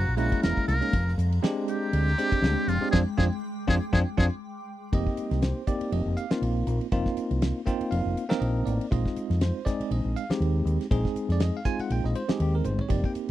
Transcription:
Already playing: ambient pad G#3 A#5, muted trumpet F#4
0.07 fingered electric bass A#1
0.17 tine electric piano G#3 A#3 C#4 E4, muted trumpet F#4, hi-hat pedal, ride
0.32 kick, ride
0.42 fingered electric bass E1, muted trumpet A#4, snare, ride
0.57 muted fingered electric bass stroke, kick
0.68 fingered electric bass C2, muted trumpet A#4, snare, hi-hat pedal, ride
0.81 tine electric piano G#3 A#3 C#4 D#4, muted fingered electric bass stroke, ride
0.93 fingered electric bass F1, ambient pad G5 D6, kick, ride
1.08 snare
1.18 fingered electric bass F2, hi-hat pedal, ride
1.32 ride
1.43 tine electric piano G#3 C4 D4 G4, snare, ride
1.68 muted trumpet G4, hi-hat pedal, ride
1.93 fingered electric bass D2, ride
2.08 snare
2.18 tine electric piano G#3 C4 D4 G4, hi-hat pedal, ride
2.32 muted fingered electric bass stroke, kick, ride
2.42 fingered electric bass D2, snare, ride
2.56 muted fingered electric bass stroke
2.67 fingered electric bass F1, muted trumpet F4, snare, hi-hat pedal, ride
2.81 tine electric piano G#3 C4 D4 G4, muted fingered electric bass stroke, snare
2.91 fingered electric bass F2, tine electric piano C4 D4 F4, muted trumpet G#4, kick, snare
3.17 fingered electric bass F2, tine electric piano C4 D4 F4, muted trumpet G#4, kick, snare
3.67 fingered electric bass F2, tine electric piano C4 D4 F4, muted trumpet G#4, kick, snare
3.93 fingered electric bass F2, tine electric piano C4 D4 F4, muted trumpet G#4, kick, snare
4.17 fingered electric bass F2, tine electric piano C4 D4 F4, muted trumpet G#4, kick, snare
4.92 fingered electric bass F1, tine electric piano A#3 C4 D#4 G4 D#5, kick, ride
5.07 kick
5.17 muted fingered electric bass stroke, hi-hat pedal, ride
5.31 fingered electric bass C2, snare, ride
5.42 tine electric piano C5, snare, ride
5.67 tine electric piano A#3 C4 D#4 G4 D5, kick, hi-hat pedal, ride
5.81 muted fingered electric bass stroke, ride
5.92 fingered electric bass F1, tine electric piano D#5, ride
6.05 fingered electric bass F1
6.17 tine electric piano F5, hi-hat pedal, ride
6.30 tine electric piano A#3 C4 D#4 F4, muted fingered electric bass stroke, snare, ride
6.42 fingered electric bass A#1, ride
6.67 fingered electric bass A#1, hi-hat pedal, ride
6.81 ride
6.92 fingered electric bass F1, tine electric piano A#3 C4 D#4 F4, kick, ride
7.06 kick, snare
7.17 muted fingered electric bass stroke, hi-hat pedal, ride
7.31 fingered electric bass C2, ride
7.42 snare, ride
7.66 tine electric piano A#3 C4 D#4 F4 G5, kick, snare, hi-hat pedal, ride
7.80 muted fingered electric bass stroke, ride
7.91 fingered electric bass F1, tine electric piano F5, ride
8.05 fingered electric bass F1
8.17 hi-hat pedal, ride
8.29 tine electric piano A#3 C4 D#4 A#4, muted fingered electric bass stroke, snare, ride
8.40 fingered electric bass A#1, tine electric piano D#5, ride
8.66 fingered electric bass A1, tine electric piano D5, hi-hat pedal, ride
8.81 ride
8.91 fingered electric bass A#1, tine electric piano G#3 C4 D#4 F4 D#5, kick, ride
9.06 kick, snare
9.16 muted fingered electric bass stroke, hi-hat pedal, ride
9.30 fingered electric bass F2, snare, ride
9.41 tine electric piano C5, snare, ride
9.65 tine electric piano G#3 C4 D#4 G#4 D5, kick, snare, hi-hat pedal, ride
9.80 muted fingered electric bass stroke, ride
9.91 fingered electric bass A#1, tine electric piano D#5, ride
10.04 fingered electric bass A#1
10.16 tine electric piano F5, hi-hat pedal, ride
10.29 tine electric piano G#3 C4 D#4 G4, muted fingered electric bass stroke, snare, ride
10.40 fingered electric bass D#2, ride
10.65 fingered electric bass D#2, hi-hat pedal, ride
10.81 snare, ride
10.91 fingered electric bass A#1, tine electric piano G#3 C4 D#4 G#4, kick, ride
11.05 kick, snare
11.15 muted fingered electric bass stroke, hi-hat pedal, ride
11.29 fingered electric bass F2, tine electric piano D5, snare, ride
11.40 tine electric piano D#5, snare, ride
11.57 tine electric piano F5
11.65 tine electric piano G#3 C4 D#4 F4 G#5, kick, snare, hi-hat pedal, ride
11.79 tine electric piano F#5, muted fingered electric bass stroke, ride
11.90 fingered electric bass A#1, tine electric piano G5, ride
12.04 fingered electric bass A#1, tine electric piano D#5, snare
12.15 tine electric piano C5, hi-hat pedal, ride
12.28 tine electric piano G#3 C4 D#4 G4 G#4, muted fingered electric bass stroke, snare, ride
12.40 fingered electric bass D#2, tine electric piano G4, ride
12.55 tine electric piano A#4
12.65 fingered electric bass G1, tine electric piano C5, hi-hat pedal, high tom
12.79 tine electric piano C#5, floor tom
12.89 fingered electric bass F1, tine electric piano A#3 C4 D#4 G4 D5, kick, ride
13.04 tine electric piano G5, kick
13.15 muted fingered electric bass stroke, hi-hat pedal, ride

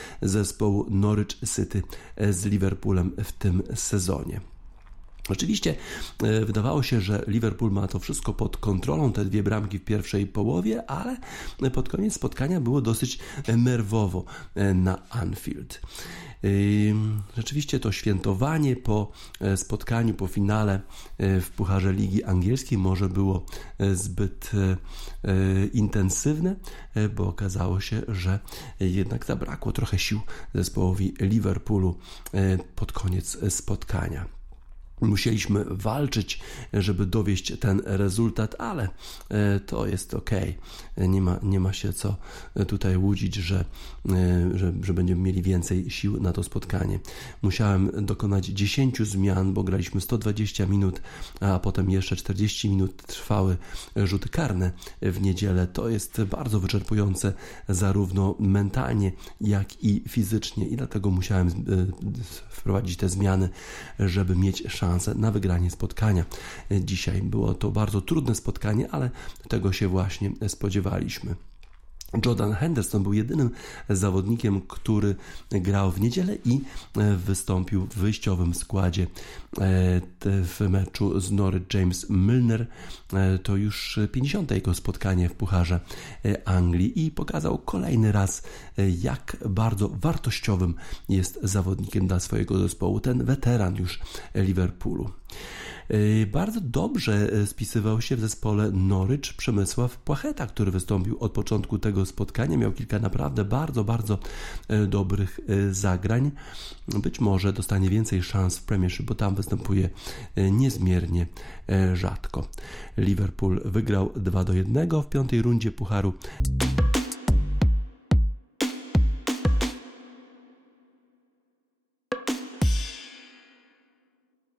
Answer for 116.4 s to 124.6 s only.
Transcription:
Already playing: analog synth bass C2
116.45 closed hi-hat
116.61 snare, closed hi-hat
116.78 kick, cross-stick
116.95 snare, closed hi-hat
117.12 closed hi-hat
117.28 analog synth bass G1, kick, closed hi-hat
117.62 kick
118.11 kick
118.61 snare
118.95 kick
119.28 snare
119.45 kick, cross-stick
119.62 snare
122.12 cross-stick
122.28 snare
122.62 kick, crash

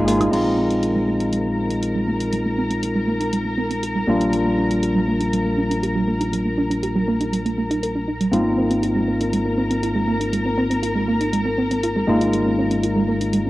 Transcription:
Already playing: fingered electric bass G#1, string section G#4 G#5
0.07 tine electric piano G#3 A#3 D#4 F4, synth arpeggio sound A#3, open hi-hat, cabasa
0.20 synth arpeggio sound D#4, closed hi-hat, high conga, cabasa, high woodblock
0.31 fingered electric bass A#1, tine electric piano G#3 C4 D#4 F4, synth arpeggio sound G#3, string section A#4 A#5, closed hi-hat, crash
0.45 synth arpeggio sound A#3
0.58 synth arpeggio sound C4
0.70 synth arpeggio sound C4, closed hi-hat
0.83 synth arpeggio sound F4, closed hi-hat
0.96 synth arpeggio sound G#3
1.08 synth arpeggio sound A#3
1.20 synth arpeggio sound D#4, closed hi-hat
1.33 synth arpeggio sound G#3, closed hi-hat
1.45 synth arpeggio sound A#3
1.58 synth arpeggio sound C4
1.71 synth arpeggio sound C4, closed hi-hat
1.83 synth arpeggio sound F4, closed hi-hat
1.95 synth arpeggio sound G#3
2.08 synth arpeggio sound A#3
2.20 synth arpeggio sound D#4, closed hi-hat
2.33 synth arpeggio sound G#3, closed hi-hat
2.46 synth arpeggio sound A#3
2.58 synth arpeggio sound C4
2.70 synth arpeggio sound C4, closed hi-hat
2.83 synth arpeggio sound F4, closed hi-hat
2.95 synth arpeggio sound G#3
3.07 synth arpeggio sound A#3
3.20 synth arpeggio sound D#4, closed hi-hat
3.33 synth arpeggio sound G#3, closed hi-hat
3.45 synth arpeggio sound A#3
3.58 synth arpeggio sound C4
3.70 synth arpeggio sound C4, closed hi-hat
3.83 synth arpeggio sound F4, closed hi-hat
3.95 synth arpeggio sound G#3
4.07 fingered electric bass A#1, tine electric piano G3 A#3 D4 F4, synth arpeggio sound A#3
4.20 synth arpeggio sound D#4, closed hi-hat
4.33 synth arpeggio sound G3, closed hi-hat
4.45 synth arpeggio sound A#3
4.58 synth arpeggio sound D4
4.70 synth arpeggio sound D4, closed hi-hat
4.83 synth arpeggio sound G4, closed hi-hat
4.95 synth arpeggio sound G3
5.07 synth arpeggio sound A#3
5.20 synth arpeggio sound D#4, closed hi-hat
5.33 synth arpeggio sound G3, closed hi-hat
5.45 synth arpeggio sound A#3
5.58 synth arpeggio sound D4
5.70 synth arpeggio sound D4, closed hi-hat
5.83 synth arpeggio sound G4, closed hi-hat
5.95 synth arpeggio sound G3
6.07 synth arpeggio sound A#3
6.20 synth arpeggio sound D#4, closed hi-hat
6.33 synth arpeggio sound G3, closed hi-hat
6.45 synth arpeggio sound A#3
6.58 synth arpeggio sound D4
6.70 synth arpeggio sound D4, closed hi-hat
6.83 synth arpeggio sound G4, closed hi-hat
6.95 synth arpeggio sound G3
7.08 synth arpeggio sound A#3
7.21 synth arpeggio sound D#4, closed hi-hat
7.33 synth arpeggio sound G3, closed hi-hat
7.46 synth arpeggio sound A#3, closed hi-hat
7.58 synth arpeggio sound A#3
7.71 synth arpeggio sound D#4, closed hi-hat
7.83 synth arpeggio sound A#4, closed hi-hat
7.95 synth arpeggio sound D4
8.08 synth arpeggio sound D#4
8.21 synth arpeggio sound G3, closed hi-hat
8.32 fingered electric bass G#1, synth arpeggio sound G#3, tine electric piano A#3 C4 D#4 F4, string section A#4 A#5, closed hi-hat
8.46 synth arpeggio sound C4
8.58 synth arpeggio sound C4
8.71 synth arpeggio sound C4, closed hi-hat
8.83 synth arpeggio sound F4, closed hi-hat
8.96 synth arpeggio sound G#3
9.08 synth arpeggio sound A#3
9.21 synth arpeggio sound D#4, closed hi-hat
9.33 synth arpeggio sound G#3, closed hi-hat
9.46 synth arpeggio sound C4
9.58 synth arpeggio sound C4
9.71 synth arpeggio sound C4, closed hi-hat
9.83 synth arpeggio sound F4, closed hi-hat
9.95 synth arpeggio sound G#3
10.08 synth arpeggio sound A#3
10.20 synth arpeggio sound D#4, closed hi-hat
10.33 synth arpeggio sound G#3, closed hi-hat
10.46 synth arpeggio sound C4
10.58 synth arpeggio sound C4
10.70 synth arpeggio sound C4, closed hi-hat
10.83 synth arpeggio sound F4, closed hi-hat
10.95 synth arpeggio sound G#3
11.08 synth arpeggio sound A#3
11.21 synth arpeggio sound D#4, closed hi-hat
11.33 synth arpeggio sound G#3, closed hi-hat
11.45 synth arpeggio sound C4
11.58 synth arpeggio sound C4
11.71 synth arpeggio sound C4, closed hi-hat
11.83 synth arpeggio sound F4, closed hi-hat
11.96 synth arpeggio sound G#3
12.07 fingered electric bass G#1, tine electric piano G#3 A#3 D#4 F4, synth arpeggio sound A#3
12.21 synth arpeggio sound D#4, closed hi-hat
12.33 synth arpeggio sound G#3, closed hi-hat
12.46 synth arpeggio sound C#4
12.58 synth arpeggio sound C#4
12.71 synth arpeggio sound C#4, closed hi-hat
12.83 synth arpeggio sound F4, closed hi-hat
12.96 synth arpeggio sound G#3
13.08 synth arpeggio sound A#3
13.21 synth arpeggio sound D#4, closed hi-hat
13.33 synth arpeggio sound G#3, closed hi-hat
13.45 synth arpeggio sound C#4

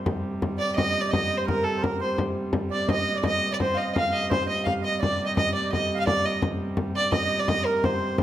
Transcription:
0.04 hurdy-gurdy C3 G3, frame drum
0.42 frame drum
0.57 melodica D5, fiddle D5, frame drum
0.75 melodica D#5, fiddle D#5, frame drum
0.96 frame drum
1.01 melodica D5, fiddle D5
1.09 melodica D#5, fiddle D#5
1.13 frame drum
1.37 melodica C5, fiddle C5
1.46 melodica A#4, fiddle A#4, frame drum
1.62 melodica A4, fiddle A4
1.66 frame drum
1.77 melodica C5
1.82 melodica A#4, fiddle A#4, frame drum
2.00 melodica C5, fiddle C5, frame drum
2.18 frame drum
2.53 frame drum
2.70 melodica D5, fiddle D5, frame drum
2.88 melodica D#5, fiddle D#5, frame drum
3.06 frame drum
3.14 melodica D5, fiddle D5
3.23 melodica D#5, frame drum
3.27 fiddle D#5
3.42 frame drum
3.51 melodica D5, fiddle D5
3.60 melodica C5, fiddle C5, frame drum
3.74 melodica D#5, fiddle D#5 F5, frame drum
3.94 melodica F5, fiddle F5, frame drum
4.09 melodica D#5 F5, fiddle D#5
4.29 hurdy-gurdy C3 G3, melodica C5, fiddle C5, frame drum
4.46 melodica D#5, fiddle D#5
4.64 melodica F5, fiddle F5, frame drum
4.81 melodica D#5, fiddle D#5
4.86 frame drum
4.98 melodica D5, fiddle D5
5.03 frame drum
5.20 melodica D#5, frame drum
5.27 fiddle D#5
5.36 melodica D#5, fiddle D#5, frame drum
5.52 melodica D5, fiddle D5
5.70 melodica D#5, fiddle D#5, frame drum
5.91 melodica F5, frame drum
6.00 fiddle F5
6.06 melodica D5, fiddle D5, frame drum
6.24 melodica D#5, fiddle D#5, frame drum
6.42 frame drum
6.77 frame drum
6.96 melodica D5, fiddle D5, frame drum
7.12 melodica D#5, fiddle D#5, frame drum
7.30 frame drum
7.39 melodica D5, fiddle D5
7.48 melodica D#5, fiddle D#5, frame drum
7.66 fiddle A#4, melodica A#4, frame drum
7.83 melodica C5, fiddle C5, frame drum
8.18 frame drum

